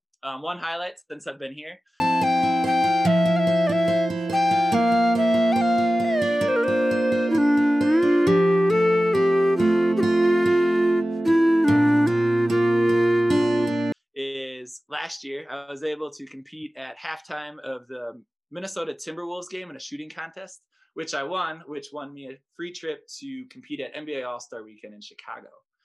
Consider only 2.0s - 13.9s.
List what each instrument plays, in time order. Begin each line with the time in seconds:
Already playing: steel-string acoustic guitar F3 C4 C5, recorder A5
2.01 steel-string acoustic guitar E4
2.21 steel-string acoustic guitar C5, recorder G5
2.43 steel-string acoustic guitar E4
2.64 steel-string acoustic guitar C5, recorder G5
2.84 steel-string acoustic guitar F4
3.05 steel-string acoustic guitar F3, recorder E5
3.26 steel-string acoustic guitar E4
3.36 recorder E5 F5
3.47 steel-string acoustic guitar C5
3.67 steel-string acoustic guitar E4, recorder D5
3.72 recorder E5
3.88 steel-string acoustic guitar C5
4.10 steel-string acoustic guitar E4
4.29 steel-string acoustic guitar C5, recorder G5
4.51 steel-string acoustic guitar F4
4.72 steel-string acoustic guitar A#3, recorder F5
4.92 steel-string acoustic guitar F4
5.15 steel-string acoustic guitar C5, recorder E5
5.34 steel-string acoustic guitar F4
5.53 steel-string acoustic guitar C5, recorder G5
5.61 recorder F5
5.78 steel-string acoustic guitar F4
6.00 steel-string acoustic guitar C5
6.05 recorder D5
6.22 steel-string acoustic guitar D4
6.41 steel-string acoustic guitar A#3
6.48 recorder C5
6.56 recorder A#4
6.64 recorder C5
6.68 steel-string acoustic guitar F4
6.91 steel-string acoustic guitar C5
7.12 steel-string acoustic guitar F4
7.30 recorder E4
7.35 recorder D4, steel-string acoustic guitar C5
7.57 steel-string acoustic guitar F4
7.81 recorder F4, steel-string acoustic guitar C5
8.02 steel-string acoustic guitar D4
8.27 steel-string acoustic guitar F3, recorder G4
8.70 steel-string acoustic guitar A3, recorder A4
9.14 steel-string acoustic guitar C4, recorder G4
9.57 steel-string acoustic guitar A3, recorder F4
9.97 recorder F4 G4
10.03 steel-string acoustic guitar F4
10.46 steel-string acoustic guitar A3
11.25 steel-string acoustic guitar A3, recorder E4
11.64 steel-string acoustic guitar A#2, recorder D4
12.07 steel-string acoustic guitar C4, recorder F4
12.49 steel-string acoustic guitar A#3, recorder F4
12.89 steel-string acoustic guitar C4
13.30 steel-string acoustic guitar D4
13.67 steel-string acoustic guitar C4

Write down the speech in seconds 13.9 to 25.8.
is last year I was able to compete at halftime of the Minnesota Timberwolves game in a shooting contest, which I won, which won me a free trip to compete at NBA All Star Weekend in Chicago.